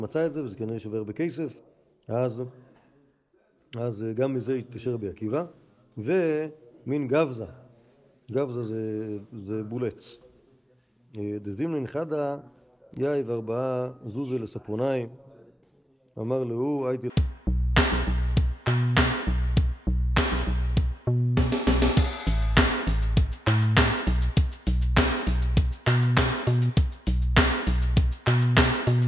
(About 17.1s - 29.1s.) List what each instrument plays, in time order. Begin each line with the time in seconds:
17.17 kick
17.47 fm bass B1
17.77 kick, snare, clap
17.92 fm bass B1
18.07 fm bass B1
18.37 kick
18.67 fm bass B2, clap
18.97 kick, snare, clap
19.27 fm bass B1
19.57 kick
19.87 fm bass B1
20.17 kick, snare, clap
20.32 fm bass B1
20.47 fm bass B1
20.77 kick
21.07 fm bass B2
21.37 kick, snare
21.52 snare
21.67 fm bass B1, snare
21.82 snare
21.97 kick, closed hi-hat, crash, shaker
22.12 shaker
22.27 fm bass A1, open hi-hat, shaker
22.42 shaker
22.57 kick, snare, clap, closed hi-hat, shaker
22.72 shaker
22.87 fm bass A1, open hi-hat, shaker
23.02 shaker
23.17 kick, closed hi-hat, shaker
23.32 shaker
23.47 fm bass A2, clap, open hi-hat, shaker
23.62 shaker
23.77 kick, snare, clap, closed hi-hat, shaker
23.92 shaker
24.07 fm bass B1, open hi-hat, shaker
24.22 shaker
24.37 kick, closed hi-hat, shaker
24.52 shaker
24.67 fm bass B1, open hi-hat, shaker
24.82 shaker
24.97 kick, snare, clap, closed hi-hat, shaker
25.12 shaker
25.27 fm bass B1, open hi-hat, shaker
25.42 shaker
25.57 kick, closed hi-hat, shaker
25.72 shaker
25.87 fm bass B2, clap, open hi-hat, shaker
26.02 shaker
26.17 kick, snare, clap, closed hi-hat, shaker
26.32 shaker
26.47 fm bass B2, open hi-hat, shaker
26.62 shaker
26.77 kick, closed hi-hat, shaker
26.92 shaker
27.07 fm bass B1, open hi-hat, shaker
27.22 shaker
27.37 kick, snare, clap, closed hi-hat, shaker
27.52 shaker
27.67 fm bass B1, open hi-hat, shaker
27.82 shaker
27.97 kick, closed hi-hat, shaker
28.12 shaker
28.27 fm bass B2, clap, open hi-hat, shaker
28.42 shaker
28.57 kick, snare, clap, closed hi-hat, shaker
28.72 shaker
28.87 fm bass B2, open hi-hat, shaker
29.02 shaker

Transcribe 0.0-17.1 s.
מצא את זה, וזה כנראה שווה הרבה כסף, אז, אז אה, גם מזה התקשר רבי עקיבא, ומין גבזה, גבזה זה, זה בולץ. אה, דזימנין חדה יאי וארבעה זוזי לספרוניים אמר להוא הייתי